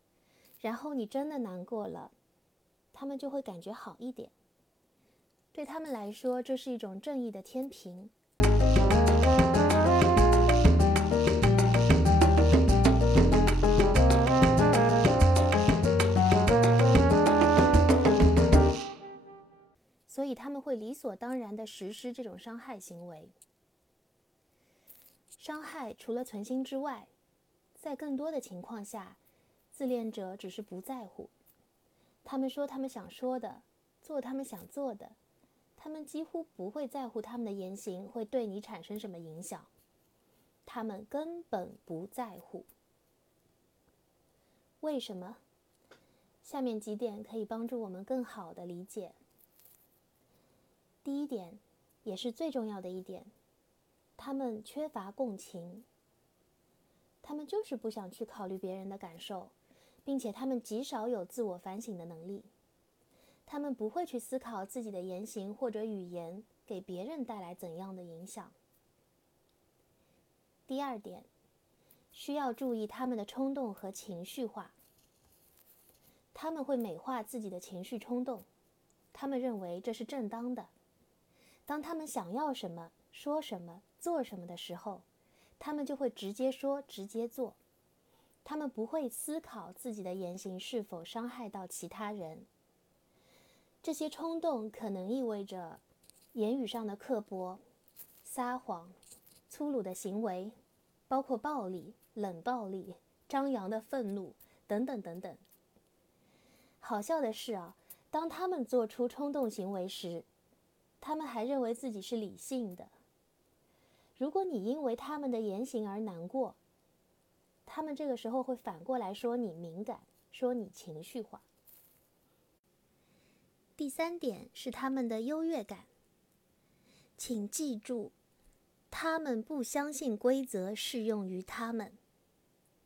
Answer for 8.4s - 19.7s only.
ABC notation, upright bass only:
X:1
M:4/4
L:1/8
Q:1/4=190
K:Eb
V:1 name="Upright bass" clef=bass
A,,,3 E,,3 F,,2- | F,,3 B,,,3 E,,2- | E,,3 B,,,3 E,,2- | E,,3 B,,,3 F,,,2- |
F,,,3 C,,3 B,,,2- | B,,,3 F,,3 _G,,2- | _G,,3 B,,3 _F,,2- | _F,,3 =E,,3 _E,,2 |
E,, z6 z |]